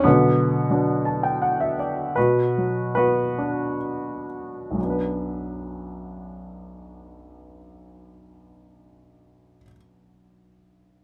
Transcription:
0.04 B2 D3 F#3 B3
0.70 F#3 B3 D4
1.05 A5
1.23 G5
1.42 F#5
1.60 E5
1.79 D5
2.16 B2 F#4 B4
2.58 F#3
2.95 B3 F#4 B4
3.38 D4
4.71 B1 F#2
4.78 F#3
4.82 B3
4.86 D4 B4

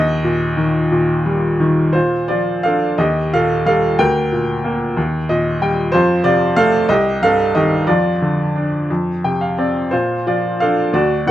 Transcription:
Already playing: D#2 D#5
0.24 A#2
0.57 D#3
0.91 A#2
1.26 G3
1.60 D#3
1.93 A#2 F4 C5
2.28 F3 F4 D5
2.63 D4 A4 F5
2.98 D#2 G4 D#5
3.33 A#2 A4 F5
3.66 G3 A4 F5
3.99 D2 A#4 G5
4.32 A#2
4.65 A#3
4.97 D#2
5.29 A#2 D#5
5.62 G3 G5
5.92 F2 F4 C5
6.24 C3 F4 D5
6.56 A3 A4 F5
6.89 C2 G4 D#5
7.22 G2 A4 F5
7.55 D#3 G4 D#5
7.87 F2 F4 D5
8.22 D3
8.56 D4
8.90 F2
9.24 C3 G5
9.41 F5
9.58 C4 D5
9.91 A#2 F4 C5
10.27 F3 F4 D5
10.60 D4 A4 F5
10.93 D2 F#4 D5
11.27 A2

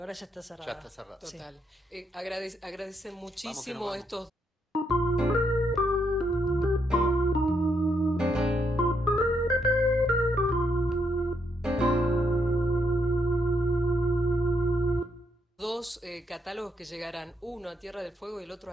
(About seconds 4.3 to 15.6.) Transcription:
4.75 D#4
4.90 A#1 F4
5.18 G#3 C4 D4
5.30 G#4
5.35 A#4
5.76 G1 G4
6.21 F4
6.33 A#1
6.47 C#2
6.62 C2 G4
6.90 G3 A#3 D#4 F4
7.35 D#4
7.48 F2
8.19 G#3 C4 D4
8.34 A#1 G#3 C4 D4
8.79 F4
9.07 G#4
9.18 F1 A4 A#4
9.50 C5
9.63 A1 C5
10.06 A#1 A#4
10.37 G4
10.49 B1 F4
10.92 F1
11.64 G#3 C4 D4
11.77 A#1 G#3 C4 F4
11.82 D4

